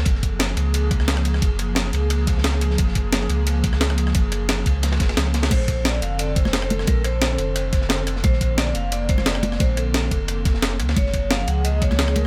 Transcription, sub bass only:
0.06 0.56 F#1 loud
0.57 1.41 C#2 loud
1.42 1.92 F#1 loud
1.93 2.77 C#2 loud
2.78 3.28 F#1 loud
3.30 4.14 C#2 loud
4.15 4.65 F#1 loud
4.66 4.99 C#2 loud
5.00 5.16 F#1 loud
5.17 5.50 C#2 medium
5.51 6.01 A#1 medium
6.02 6.86 F1 loud
6.87 7.37 A#1 medium
7.39 8.23 F1 loud
8.24 8.74 A#1 loud
8.75 9.59 F1 loud
9.60 10.10 A#1 medium
10.11 10.81 F1 loud
10.79 10.95 D2 medium
10.96 11.46 F#1 loud
11.48 12.27 C#2 loud

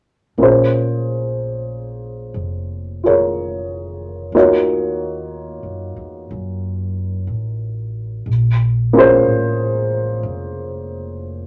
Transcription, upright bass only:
0.38 2.32 A#1 medium
2.34 4.29 F1 medium
4.32 5.61 D#2 medium
5.63 5.95 F#2 soft
5.96 6.28 E2 soft
6.31 7.25 F#2 medium
7.27 8.23 A1 medium
8.26 9.21 A#1 medium
9.24 10.20 A1 medium
10.23 11.47 F1 medium

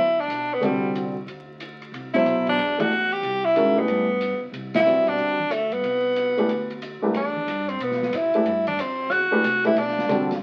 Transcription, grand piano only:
0.61 1.11 D3 medium
0.61 1.12 G3 medium
0.61 1.12 C4 medium
0.61 1.12 F#4 medium
0.61 1.12 A4 medium
2.14 2.56 B2 soft
2.14 2.56 F#3 medium
2.14 2.56 E4 soft
2.14 2.56 A4 soft
2.14 2.57 C5 medium
2.78 2.89 E3 medium
2.78 2.89 A3 medium
2.78 2.89 D4 medium
2.78 2.90 G4 medium
2.78 2.90 D5 medium
3.55 3.74 D#3 soft
3.55 3.75 G#3 soft
3.55 3.75 C#4 medium
3.55 3.75 F#4 medium
3.55 3.75 A#4 medium
3.75 4.04 E3 medium
3.75 4.05 A3 soft
3.75 4.05 D4 medium
3.75 4.05 G4 soft
3.75 4.05 B4 medium
4.85 5.35 G3 soft
4.85 5.35 C4 soft
4.85 5.36 F#4 medium
4.85 5.36 B4 soft
4.85 5.36 D5 medium
6.37 6.48 E3 medium
6.37 6.48 A3 medium
6.37 6.49 D4 medium
6.37 6.49 G4 medium
6.37 6.49 B4 medium
7.02 7.13 C2 medium
7.02 7.13 E3 medium
7.02 7.14 A3 medium
7.02 7.14 D4 medium
7.02 7.14 G4 medium
7.02 7.14 B4 medium
8.34 8.45 E3 medium
8.34 8.45 A3 medium
8.34 8.45 D4 medium
8.34 8.45 G4 medium
8.34 8.46 B4 medium
9.31 9.42 E3 medium
9.31 9.43 A3 medium
9.31 9.43 D4 medium
9.31 9.43 G4 medium
9.31 9.43 B4 medium
9.64 9.75 E3 medium
9.64 9.76 A3 medium
9.64 9.76 D4 medium
9.64 9.76 G4 medium
9.64 9.76 B4 medium
10.09 10.28 D3 medium
10.09 10.28 G3 medium
10.09 10.29 C4 medium
10.09 10.29 F#4 medium
10.09 10.29 A4 medium

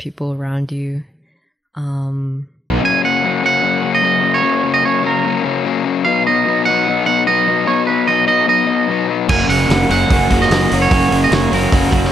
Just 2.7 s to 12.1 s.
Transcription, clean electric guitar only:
2.85 3.02 G#5 loud
3.05 3.45 F#5 loud
3.46 3.94 F#5 loud
3.95 4.35 D#5 loud
4.34 4.76 C#5 loud
4.74 4.83 D#5 loud
4.85 5.04 C#5 medium
5.06 5.43 A#4 medium
6.05 6.26 F5 loud
6.27 6.65 D#5 medium
6.65 7.04 F#5 loud
7.06 7.27 F#5 loud
7.27 7.69 D#5 loud
7.67 7.86 C#5 loud
7.87 8.06 B4 medium
8.07 8.27 D#5 loud
8.28 8.47 D#5 loud
8.49 9.05 D#5 loud
9.30 9.49 G#5 loud
9.49 9.87 F#5 loud
9.91 10.41 F#5 loud
10.42 10.79 D#5 loud
10.82 11.23 C#5 medium
11.24 11.34 D#5 medium
11.34 11.53 C#5 loud
11.54 11.90 A#4 medium

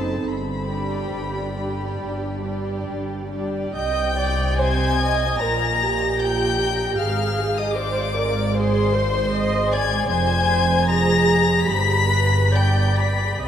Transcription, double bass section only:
0.00 0.15 F#1 medium
0.25 1.02 G1 medium
1.14 1.91 G1 medium
2.02 2.78 G1 medium
2.89 3.65 G1 medium
3.75 5.37 C2 medium
5.42 6.97 A#1 medium
6.99 10.06 G#1 medium
10.11 11.64 F1 medium
11.68 13.42 G1 medium
13.42 13.48 C2 medium

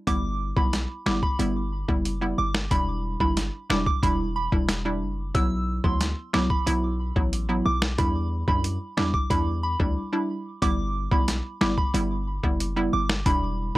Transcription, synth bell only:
0.07 0.37 D6 loud
0.57 0.71 B5 medium
1.06 1.21 D6 medium
1.23 1.37 B5 medium
2.38 2.53 D6 medium
2.71 3.00 B5 medium
3.21 3.35 B5 medium
3.70 3.85 D6 medium
3.86 4.01 D6 medium
4.03 4.18 B5 medium
4.36 4.51 B5 medium
5.35 5.64 E6 loud
5.84 5.99 C6 medium
6.34 6.48 D6 medium
6.50 6.65 B5 medium
7.65 7.80 D6 medium
7.99 8.28 B5 medium
8.48 8.63 B5 medium
8.97 9.12 D6 medium
9.14 9.29 D6 medium
9.30 9.45 B5 medium
9.63 9.78 B5 medium
10.62 10.92 D6 loud
11.12 11.26 B5 medium
11.61 11.76 D6 medium
11.78 11.92 B5 medium
12.93 13.08 D6 medium
13.26 13.55 B5 medium

